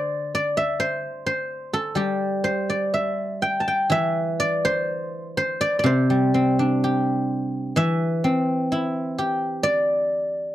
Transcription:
Already playing: D3 C5 D5 E5
0.35 D5
0.57 E5
0.80 C5
1.26 C5
1.73 A4
1.95 G3 G4
2.44 C5
2.70 D5
2.94 E5
3.42 G5
3.60 A5
3.68 G5
3.90 E3 E5
4.40 D5
4.65 C5
5.37 C5
5.61 D5
5.79 D5
5.84 C3 C5
6.10 G3
6.34 C4
6.59 D4
6.84 G4
7.76 E3 E5
8.24 C4
8.72 E4
9.18 G4
9.63 D5

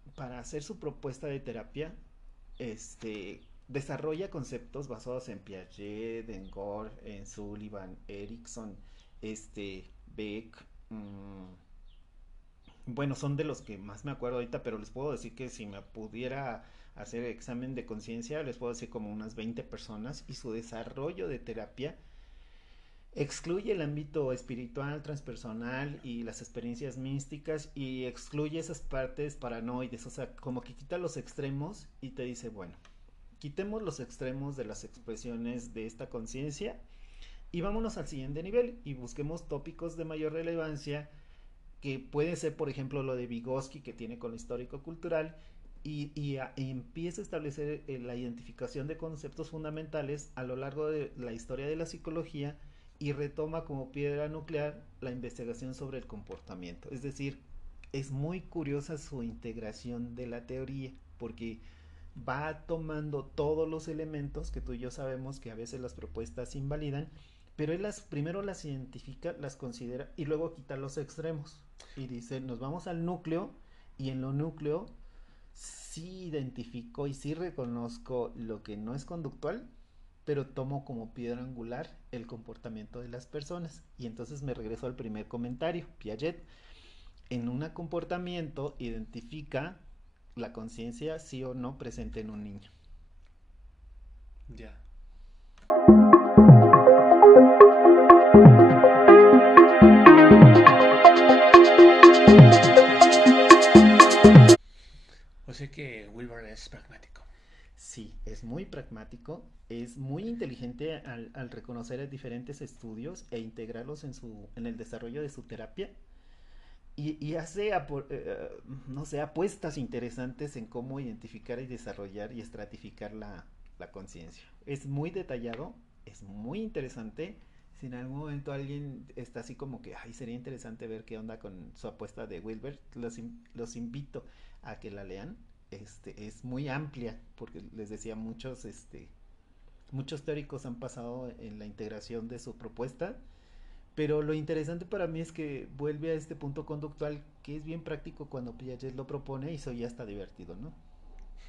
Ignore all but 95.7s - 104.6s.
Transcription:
Already playing: C4 G#4 D#5 F5
95.75 shaker
95.88 F4, high conga, shaker
96.13 F4, high woodblock, shaker
96.24 shaker
96.36 G#4, high conga, shaker
96.48 mid tom
96.62 F4, shaker
96.73 high woodblock, shaker
96.87 C5, shaker
97.11 F4, shaker
97.22 G#4, shaker
97.36 C4, shaker
97.60 G#4, high woodblock, shaker
97.72 shaker
97.85 F4, shaker
98.10 F4, high woodblock, shaker
98.20 shaker
98.34 G#4, high conga, shaker
98.45 mid tom
98.59 F4, shaker
98.70 shaker
98.84 C5, shaker
99.08 F4 G#4, shaker
99.19 shaker
99.33 C4, shaker
99.57 F4, high woodblock, shaker
99.68 shaker
99.82 F4, high conga, shaker
100.06 D#4 F4, high woodblock, shaker
100.17 D#4, shaker
100.31 G#4, high conga, shaker
100.42 mid tom
100.55 F4, shaker
100.66 high woodblock, shaker
100.80 C5, shaker
101.05 F4, shaker
101.16 shaker
101.29 C4, shaker
101.53 F4, high woodblock, shaker
101.65 shaker
101.78 F4, shaker
102.03 F4, high woodblock, shaker
102.14 shaker
102.28 G#4, high conga, shaker
102.39 mid tom
102.52 F4, shaker
102.63 shaker
102.76 C5, shaker
103.01 F4, shaker
103.12 shaker
103.26 C4, shaker
103.50 F4, high woodblock, shaker
103.62 shaker
103.75 F4, high conga, shaker
104.00 F4, high woodblock, shaker
104.11 shaker
104.24 G#4, high conga, shaker
104.35 mid tom
104.49 F4, shaker

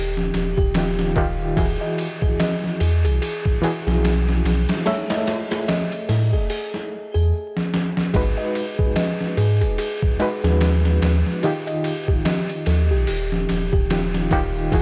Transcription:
Already playing: D#1 D#3 D#4 F4 G4
0.17 snare, tambourine
0.33 D#1, snare, ride
0.57 D#1 G4, kick, tambourine
0.74 D#3 D#4 F4 G4, snare, ride, tambourine
0.99 snare, tambourine
1.16 D#1 D#3 D#4 F4 G4, kick, ride
1.40 tambourine
1.57 E1 E3 E4 F#4 G#4, kick, ride, tambourine
1.81 D#5, tambourine
1.98 ride
2.22 G#4, kick, tambourine
2.40 D#5, snare, ride, tambourine
2.63 snare, tambourine
2.80 E2 G#4, ride
3.04 B1 G#4, ride, tambourine
3.21 G#4, ride, tambourine
3.46 kick, tambourine
3.62 E3 E4 F#4 G#4, ride
3.86 B1 G#4, snare, tambourine
4.03 snare, ride, tambourine
4.27 snare, tambourine
4.44 B1, snare, ride
4.68 snare, ride, tambourine
4.86 A3 G#4 A4 C#5 E5, snare, ride, tambourine
5.10 D#5, snare, ride, tambourine
5.27 snare, ride
5.50 G#4, snare, ride, tambourine
5.68 D#5, snare, ride, tambourine
5.91 ride, tambourine
6.09 A2 A4, snare, ride
6.33 E1 G#4, tambourine
6.50 G#4, open hi-hat, tambourine
6.73 snare, tambourine
7.14 E2 G#4, tambourine
7.57 snare
7.74 snare
7.97 snare
8.14 G#1 G#3 D#4 F#4 G#4 B4, kick, ride, tambourine
8.37 D#5, tambourine
8.55 ride
8.79 G#4, kick, tambourine
8.96 D#5, snare, ride, tambourine
9.19 snare, tambourine
9.37 G#2 G#4, ride
9.60 D#1 G#4, ride, tambourine
9.78 G#4, ride, tambourine
10.02 kick, tambourine
10.19 G#3 D#4 F#4 B4, ride
10.42 D#2 G#4, snare, tambourine
10.61 snare, ride, tambourine
10.85 snare, tambourine
11.02 D#2, snare, ride
11.26 snare, tambourine
11.43 D#3 D#4 F4 G4, ride, tambourine
11.67 D#5, ride, tambourine
11.84 ride
12.07 G4, kick, tambourine
12.25 D#5, snare, ride, tambourine
12.49 ride, tambourine
12.66 D#2 A4, snare, ride
12.90 A#1 G4, tambourine
13.07 D#1 G4, open hi-hat, tambourine
13.32 snare, tambourine
13.49 D#1, snare, ride
13.73 D#1 G4, kick, tambourine
13.90 D#3 D#4 F4 G4, snare, ride, tambourine
14.13 snare, tambourine
14.31 D#1 D#3 D#4 F4 G4, kick, ride
14.55 tambourine
14.71 E1 E3 E4 F#4 G#4, kick, ride, tambourine

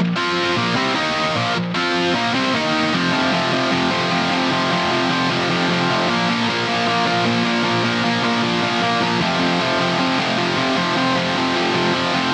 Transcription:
Already playing: A#2 F3
0.16 F3 C4 F4
0.56 A#2 F3 A#3
0.75 C3 G3 C4
0.95 D#3 A#3 D#4
1.35 A#2 F3 A#3
1.54 A#2 F3
1.74 F3 C4 F4
2.14 A#2 F3 A#3
2.33 C3 G3 C4
2.54 D#3 A#3 D#4
2.93 F2 C3 F3
3.12 F2 C3 F3
3.32 F2 C3 F3
3.52 F2 C3 F3
3.71 F2 C3 F3
3.90 F2 C3 F3
4.11 F2 C3 F3
4.30 F2 C3 F3
4.51 F2 C3 F3
4.71 F2 C3 F3
4.91 F2 C3 F3
5.10 F2 C3 F3
5.30 F2 C3 F3
5.50 F2 C3 F3
5.69 F2 C3 F3
5.89 F2 C3 F3
6.08 A#2 F3 A#3
6.28 A#2 F3 A#3
6.47 A#2 F3 A#3
6.67 A#2 F3 A#3
6.86 A#2 F3 A#3
7.05 A#2 F3 A#3
7.25 A#2 F3 A#3
7.44 A#2 F3 A#3
7.64 A#2 F3 A#3
7.83 A#2 F3 A#3
8.03 A#2 F3 A#3
8.22 A#2 F3 A#3
8.42 A#2 F3 A#3
8.62 A#2 F3 A#3
8.82 A#2 F3 A#3
9.01 A#2 F3 A#3
9.21 F2 C3 F3
9.40 F2 C3 F3
9.60 F2 C3 F3
9.80 F2 C3 F3
9.98 F2 C3 F3
10.18 F2 C3 F3
10.37 F2 C3 F3
10.56 F2 C3 F3
10.76 F2 C3 F3
10.96 F2 C3 F3
11.15 F2 C3 F3
11.36 F2 C3 F3
11.55 F2 C3 F3
11.74 F2 C3 F3
11.93 F2 C3 F3
12.13 F2 C3 F3

